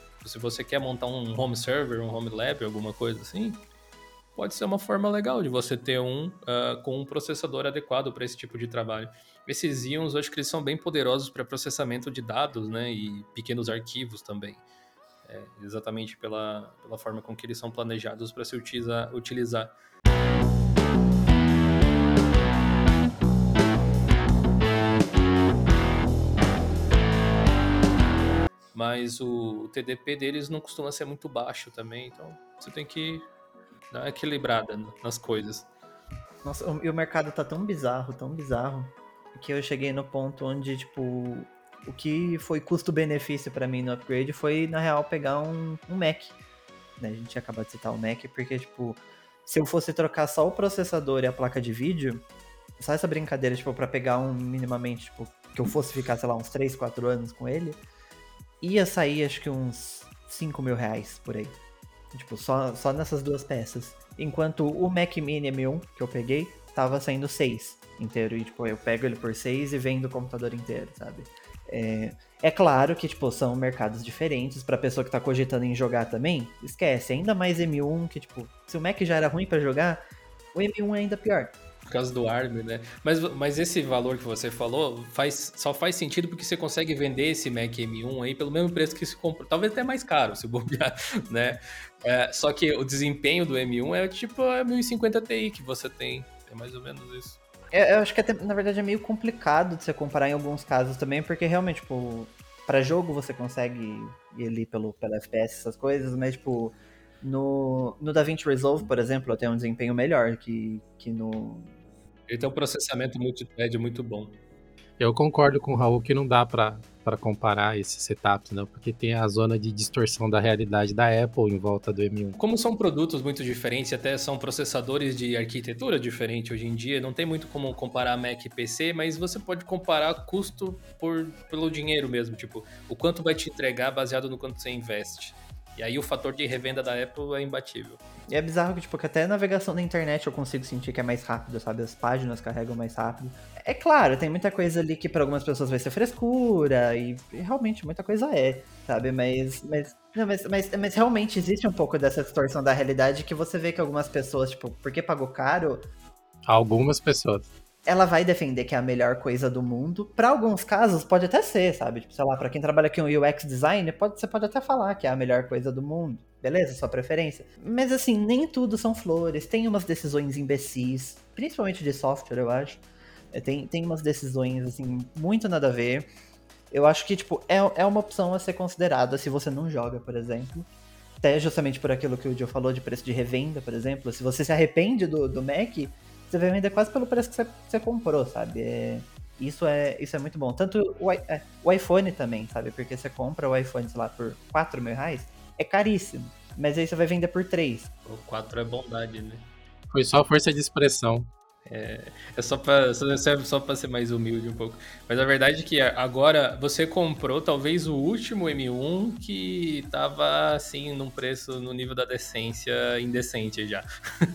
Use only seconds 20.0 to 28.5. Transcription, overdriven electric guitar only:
\new Staff \with { instrumentName = "Overdriven electric guitar" } { \clef bass \time 4/4 \key e \lydian \tempo 4 = 85 <b, fis b>8 <b, fis>8 <d a>16 <b, fis>8 <e b e'>8. <d a d'>8. <b, fis b>8. | <e b>16 r16 <b, fis>8 <a e'>16 <b, fis>8 <b, fis>16 <b, fis>16 <b, fis>16 <a e' a'>8 r16 <fis cis' fis'>8 <b, fis>16 | <e, b, e>8 <e, b,>8 <g, d>16 <e, b,>8 <a, e a>8. <g, d g>8. <e, b, e>8. | }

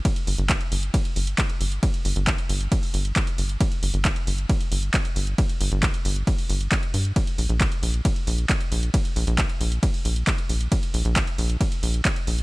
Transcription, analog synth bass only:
\new Staff \with { instrumentName = "Analog synth bass" } { \clef bass \time 4/4 \key g \dorian \tempo 4 = 135 r8 g,,16 g,,8 r16 g,,8 r8 g,,8 r8 g,,8 | r8 g,,16 g,,8 r16 g,,8 r8 g,,8 r8 g,,8 | r8 g,,16 g,,8 r16 g,,8 r8 g,,8 r8 g,,8 | r8 g,,16 g,,8 r16 g,,8 r8 g,,8 r8 g,8 |
r8 bes,,16 bes,,8 r16 bes,,8 r8 bes,,8 r8 bes,,8 | r8 bes,,16 bes,,8 r16 bes,,8 r8 bes,,8 r8 bes,,8 | r8 bes,,16 bes,,8 r16 bes,,8 r8 bes,,8 r8 bes,,8 | }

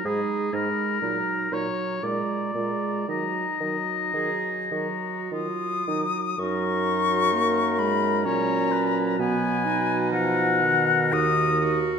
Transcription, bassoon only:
\new Staff \with { instrumentName = "Bassoon" } { \clef bass \time 3/4 \key ges \major \tempo 4 = 62 aes,8 aes,8 bes,8 bes,8 bes,8 bes,8 | ees8 ees8 ees8 ees8 ees8 ees8 | ges,2 bes,4 | b,2 dis,4 | }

